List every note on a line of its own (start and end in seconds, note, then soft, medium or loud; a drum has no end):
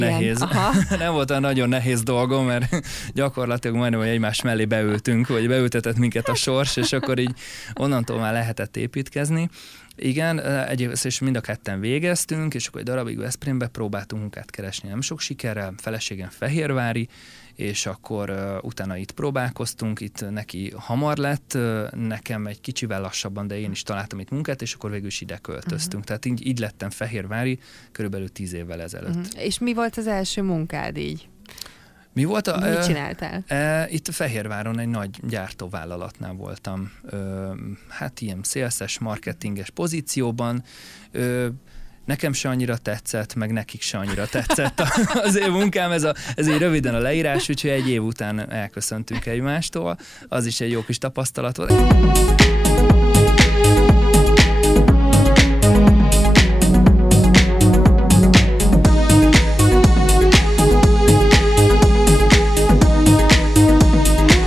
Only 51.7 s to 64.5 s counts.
51.70 52.30 F#4 loud
51.78 51.87 G#1 medium
51.78 51.86 B3 loud
51.78 51.86 B4 medium
51.78 shaker soft
51.91 51.99 G#1 loud
51.91 52.02 G#3 loud
51.91 52.02 G#4 medium
51.91 kick loud
51.91 shaker soft
52.03 52.15 B3 medium
52.03 52.15 B4 medium
52.03 mid tom medium
52.15 52.24 G#1 medium
52.15 52.20 D#4 medium
52.15 52.20 D#5 medium
52.15 open hi-hat loud
52.15 shaker medium
52.28 52.37 G#1 medium
52.28 52.33 G#4 loud
52.28 52.33 G#5 medium
52.28 shaker soft
52.40 52.49 G#1 loud
52.40 54.78 G#4 loud
52.40 52.48 B4 medium
52.40 52.48 B5 medium
52.40 kick loud
52.40 clap loud
52.40 shaker soft
52.53 52.60 G#4 medium
52.53 52.60 G#5 medium
52.65 52.74 G#1 medium
52.65 52.77 D#4 loud
52.65 52.77 D#5 medium
52.65 open hi-hat medium
52.65 mid tom medium
52.65 shaker medium
52.78 52.86 G#1 medium
52.78 52.85 B3 medium
52.78 52.85 B4 medium
52.78 shaker soft
52.90 52.99 G#1 loud
52.90 53.02 G#3 loud
52.90 53.02 G#4 medium
52.90 kick loud
52.90 shaker soft
53.02 53.14 B3 medium
53.02 53.14 B4 medium
53.14 53.23 G#2 medium
53.14 53.26 D#4 loud
53.14 53.26 D#5 medium
53.14 open hi-hat loud
53.14 mid tom medium
53.14 shaker medium
53.27 53.36 G#1 medium
53.27 53.32 G#4 loud
53.27 53.32 G#5 medium
53.27 shaker soft
53.39 53.48 G#1 loud
53.39 53.44 B4 medium
53.39 53.44 B5 medium
53.39 kick loud
53.39 clap loud
53.39 shaker soft
53.52 53.63 G#4 medium
53.52 53.63 G#5 medium
53.64 53.73 G#2 loud
53.64 53.76 D#4 loud
53.64 53.76 D#5 medium
53.64 open hi-hat loud
53.64 shaker medium
53.77 53.85 G#1 medium
53.77 53.84 B3 loud
53.77 53.84 B4 medium
53.77 shaker soft
53.89 53.98 G#1 loud
53.89 54.01 G#3 loud
53.89 54.01 G#4 medium
53.89 kick loud
53.89 shaker soft
54.02 54.06 B3 loud
54.02 54.06 B4 medium
54.14 54.23 G#1 loud
54.14 54.26 D#4 loud
54.14 54.26 D#5 medium
54.14 open hi-hat loud
54.14 mid tom medium
54.14 shaker medium
54.26 54.35 G#1 medium
54.26 54.31 G#4 medium
54.26 54.31 G#5 medium
54.26 shaker soft
54.38 54.47 G#1 loud
54.38 54.46 B4 medium
54.38 54.46 B5 medium
54.38 kick loud
54.38 clap loud
54.38 shaker soft
54.51 54.63 G#4 medium
54.51 54.63 G#5 medium
54.63 54.72 G#1 medium
54.63 54.75 D#4 loud
54.63 54.75 D#5 medium
54.63 open hi-hat medium
54.63 shaker medium
54.76 54.85 G#1 medium
54.76 54.83 B3 loud
54.76 54.83 B4 medium
54.76 mid tom medium
54.76 shaker soft
54.88 54.97 G#1 loud
54.88 55.00 G#3 loud
54.88 55.53 C#4 loud
54.88 55.00 G#4 medium
54.88 kick loud
54.88 shaker soft
55.01 55.08 B3 medium
55.01 55.08 B4 medium
55.13 55.22 G#2 medium
55.13 55.21 D#4 loud
55.13 55.21 D#5 medium
55.13 open hi-hat loud
55.13 mid tom medium
55.13 shaker medium
55.25 55.34 G#1 medium
55.25 55.30 G#4 loud
55.25 55.30 G#5 medium
55.25 shaker soft
55.38 55.47 G#1 loud
55.38 55.50 B4 loud
55.38 55.49 B5 medium
55.38 kick loud
55.38 clap loud
55.38 shaker soft
55.50 55.62 G#4 medium
55.50 55.62 G#5 medium
55.62 55.71 G#2 loud
55.62 56.37 G#3 loud
55.62 56.38 G#3 medium
55.62 55.74 D#4 loud
55.62 55.74 D#5 medium
55.62 open hi-hat medium
55.62 shaker medium
55.75 55.84 G#1 medium
55.75 55.83 B3 loud
55.75 55.83 B4 medium
55.75 shaker soft
55.87 55.96 G#1 loud
55.87 55.99 G#3 loud
55.87 55.99 G#4 medium
55.87 kick loud
55.87 shaker soft
56.00 56.11 B3 medium
56.00 56.11 B4 medium
56.00 mid tom medium
56.12 56.21 G#1 loud
56.12 56.17 D#4 medium
56.12 56.17 D#5 medium
56.12 open hi-hat loud
56.12 shaker medium
56.25 56.33 G#1 medium
56.25 56.29 G#4 loud
56.25 56.29 G#5 medium
56.25 shaker soft
56.37 56.46 G#1 loud
56.37 58.75 F#3 loud
56.37 56.45 B4 medium
56.37 56.45 B5 medium
56.37 kick loud
56.37 clap loud
56.37 shaker soft
56.49 56.57 G#4 medium
56.49 56.57 G#5 medium
56.62 56.71 G#1 medium
56.62 56.73 D#4 loud
56.62 56.73 D#5 medium
56.62 open hi-hat medium
56.62 mid tom medium
56.62 shaker medium
56.74 56.83 G#1 medium
56.74 56.82 B3 loud
56.74 56.82 B4 medium
56.74 shaker soft
56.86 56.95 G#1 loud
56.86 56.98 G#3 loud
56.86 56.98 G#4 medium
56.86 kick loud
56.86 shaker soft
56.99 57.10 B3 medium
56.99 57.10 B4 medium
57.11 57.20 G#2 medium
57.11 57.23 D#4 loud
57.11 57.23 D#5 medium
57.11 open hi-hat loud
57.11 mid tom medium
57.11 shaker medium
57.24 57.32 G#1 medium
57.24 57.28 G#4 loud
57.24 57.28 G#5 medium
57.24 shaker soft
57.36 57.45 G#1 loud
57.36 57.41 B4 medium
57.36 57.41 B5 medium
57.36 kick loud
57.36 clap loud
57.36 shaker soft
57.49 57.60 G#4 medium
57.49 57.60 G#5 medium
57.61 57.70 G#2 loud
57.61 57.73 D#4 loud
57.61 57.73 D#5 medium
57.61 open hi-hat loud
57.61 shaker medium
57.73 57.82 G#1 medium
57.73 57.81 B3 loud
57.73 57.81 B4 medium
57.73 shaker soft
57.86 58.12 G#1 loud
57.86 57.97 G#3 loud
57.86 57.97 G#4 medium
57.86 kick loud
57.86 shaker soft
57.98 58.03 B3 loud
57.98 58.03 B4 medium
58.10 58.19 G#2 loud
58.10 58.15 G#4 loud
58.10 58.15 G#5 medium
58.10 open hi-hat loud
58.10 mid tom loud
58.10 shaker medium
58.23 58.32 G#1 medium
58.23 58.31 G#3 loud
58.23 58.31 G#4 medium
58.23 shaker soft
58.35 58.44 G#2 loud
58.35 58.47 D#5 medium
58.35 58.47 D#6 medium
58.35 kick loud
58.35 clap loud
58.35 shaker soft
58.48 58.55 B4 medium
58.48 58.55 B5 medium
58.60 58.69 F#1 medium
58.60 58.65 G#3 loud
58.60 58.65 G#4 medium
58.60 open hi-hat medium
58.60 shaker medium
58.72 58.81 G#1 medium
58.72 58.80 D#4 medium
58.72 58.80 D#5 medium
58.72 mid tom medium
58.72 shaker soft
58.85 58.94 G#1 loud
58.85 58.97 G#3 loud
58.85 59.49 D#4 loud
58.85 58.97 G#4 medium
58.85 kick loud
58.85 ride medium
58.85 shaker soft
58.97 59.05 B3 medium
58.97 59.05 B4 medium
59.09 59.18 G#2 medium
59.09 59.18 D#4 loud
59.09 59.18 D#5 medium
59.09 open hi-hat loud
59.09 mid tom loud
59.09 shaker medium
59.22 59.31 G#1 medium
59.22 59.27 G#4 loud
59.22 59.27 G#5 medium
59.22 shaker soft
59.34 59.43 G#1 loud
59.34 59.46 B4 loud
59.34 59.46 B5 medium
59.34 kick loud
59.34 clap loud
59.34 ride medium
59.34 shaker soft
59.47 59.58 G#4 medium
59.47 59.58 G#5 medium
59.59 59.68 G#2 loud
59.59 59.71 D#4 loud
59.59 60.33 F#4 loud
59.59 60.35 F#4 loud
59.59 59.71 D#5 medium
59.59 open hi-hat loud
59.59 shaker medium
59.72 59.80 G#1 medium
59.72 59.79 B3 loud
59.72 59.79 B4 medium
59.72 shaker soft
59.84 59.93 G#1 loud
59.84 59.96 G#3 loud
59.84 59.96 G#4 medium
59.84 kick loud
59.84 ride medium
59.84 shaker soft
59.96 60.08 B3 medium
59.96 60.08 B4 medium
59.96 mid tom medium
60.09 60.18 G#1 medium
60.09 60.13 D#4 medium
60.09 60.13 D#5 medium
60.09 open hi-hat loud
60.09 shaker medium
60.21 60.30 G#1 medium
60.21 60.26 G#4 loud
60.21 60.26 G#5 medium
60.21 shaker soft
60.33 60.42 G#1 loud
60.33 62.72 G#4 loud
60.33 60.41 B4 medium
60.33 60.41 B5 medium
60.33 kick loud
60.33 clap loud
60.33 ride medium
60.33 shaker soft
60.46 60.54 G#4 medium
60.46 60.54 G#5 medium
60.58 60.67 G#1 medium
60.58 60.70 D#4 loud
60.58 60.70 D#5 medium
60.58 open hi-hat medium
60.58 mid tom medium
60.58 shaker medium
60.71 60.79 G#1 medium
60.71 60.79 B3 loud
60.71 60.79 B4 medium
60.71 shaker soft
60.83 60.92 G#1 loud
60.83 60.95 G#3 loud
60.83 60.95 G#4 medium
60.83 kick loud
60.83 ride medium
60.83 shaker soft
60.96 61.07 B3 medium
60.96 61.07 B4 medium
61.08 61.17 G#2 medium
61.08 61.20 D#4 loud
61.08 61.20 D#5 medium
61.08 open hi-hat loud
61.08 mid tom loud
61.08 shaker medium
61.20 61.29 G#1 medium
61.20 61.25 G#4 loud
61.20 61.25 G#5 medium
61.20 shaker soft
61.33 61.42 G#1 loud
61.33 61.37 B4 medium
61.33 61.37 B5 medium
61.33 kick loud
61.33 clap loud
61.33 ride medium
61.33 shaker soft
61.45 61.57 G#4 medium
61.45 61.57 G#5 medium
61.57 61.66 G#2 loud
61.57 61.69 D#4 loud
61.57 61.69 D#5 medium
61.57 open hi-hat medium
61.57 shaker medium
61.70 61.79 G#1 medium
61.70 61.78 B3 loud
61.70 61.78 B4 medium
61.70 shaker soft
61.82 61.91 G#1 loud
61.82 61.94 G#3 medium
61.82 61.94 G#4 medium
61.82 kick loud
61.82 ride medium
61.82 shaker soft
61.95 61.99 B3 loud
61.95 61.99 B4 medium
62.07 62.16 G#1 loud
62.07 62.19 D#4 loud
62.07 62.19 D#5 medium
62.07 open hi-hat loud
62.07 mid tom loud
62.07 shaker medium
62.20 62.28 G#1 medium
62.20 62.24 G#4 loud
62.20 62.24 G#5 medium
62.20 shaker soft
62.32 62.41 G#1 loud
62.32 62.40 B4 medium
62.32 62.40 B5 medium
62.32 kick loud
62.32 clap loud
62.32 ride medium
62.32 shaker soft
62.44 62.56 G#4 medium
62.44 62.56 G#5 medium
62.57 62.66 G#1 medium
62.57 62.69 D#4 loud
62.57 62.69 D#5 medium
62.57 open hi-hat medium
62.57 shaker medium
62.69 62.78 G#1 medium
62.69 62.77 B3 loud
62.69 62.77 B4 medium
62.69 mid tom medium
62.69 shaker soft
62.81 62.90 G#1 loud
62.81 62.93 G#3 loud
62.81 63.46 D#4 loud
62.81 62.93 G#4 medium
62.81 kick loud
62.81 ride medium
62.81 shaker soft
62.94 63.02 B3 medium
62.94 63.02 B4 medium
63.06 63.15 G#2 medium
63.06 63.14 D#4 loud
63.06 63.14 D#5 medium
63.06 open hi-hat loud
63.06 mid tom loud
63.06 shaker medium
63.19 63.27 G#1 medium
63.19 63.23 G#4 loud
63.19 63.23 G#5 medium
63.19 shaker soft
63.31 63.40 G#1 loud
63.31 63.43 B4 loud
63.31 63.43 B5 medium
63.31 kick loud
63.31 clap loud
63.31 ride medium
63.31 shaker soft
63.44 63.55 G#4 medium
63.44 63.55 G#5 medium
63.56 63.65 G#2 loud
63.56 64.30 D#4 loud
63.56 64.32 D#4 loud
63.56 63.68 D#4 loud
63.56 63.68 D#5 medium
63.56 open hi-hat medium
63.56 shaker medium
63.68 63.77 G#1 medium
63.68 63.76 B3 loud
63.68 63.76 B4 medium
63.68 shaker soft
63.81 63.90 G#1 loud
63.81 63.92 G#3 loud
63.81 63.92 G#4 medium
63.81 kick loud
63.81 ride medium
63.81 shaker soft
63.93 64.05 B3 medium
63.93 64.05 B4 medium
63.93 mid tom medium
64.05 64.14 G#1 loud
64.05 64.10 D#4 medium
64.05 64.10 D#5 medium
64.05 open hi-hat loud
64.05 shaker medium
64.18 64.27 G#1 medium
64.18 64.23 G#4 loud
64.18 64.23 G#5 medium
64.18 shaker soft
64.30 64.39 G#1 loud
64.30 64.46 F#4 loud
64.30 64.38 B4 medium
64.30 64.38 B5 medium
64.30 kick loud
64.30 clap loud
64.30 ride medium
64.30 shaker soft
64.43 64.46 G#4 medium
64.43 64.46 G#5 medium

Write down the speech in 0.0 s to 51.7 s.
nehéz. nem volt olyan nagyon nehéz dolgom, mert gyakorlatilag majdnem, hogy egymás mellé beültünk, vagy beültetett minket a sors, és akkor így onnantól már lehetett építkezni. Igen, egyébként és mind a ketten végeztünk, és akkor egy darabig Veszprémbe próbáltunk munkát keresni, nem sok sikerrel, feleségem Fehérvári, és akkor uh, utána itt próbálkoztunk, itt neki hamar lett, uh, nekem egy kicsivel lassabban, de én is találtam itt munkát, és akkor végül is ide költöztünk. Uh-huh. Tehát így, így lettem Fehérvári körülbelül tíz évvel ezelőtt. Uh-huh. És mi volt az első munkád így? Mi volt a... Mit csináltál? E, itt a Fehérváron egy nagy gyártóvállalatnál voltam. E, hát ilyen szélszes, marketinges pozícióban. E, nekem se annyira tetszett, meg nekik se annyira tetszett az én munkám, ez, a, ez így röviden a leírás, úgyhogy egy év után elköszöntünk egymástól, az is egy jó kis tapasztalat volt.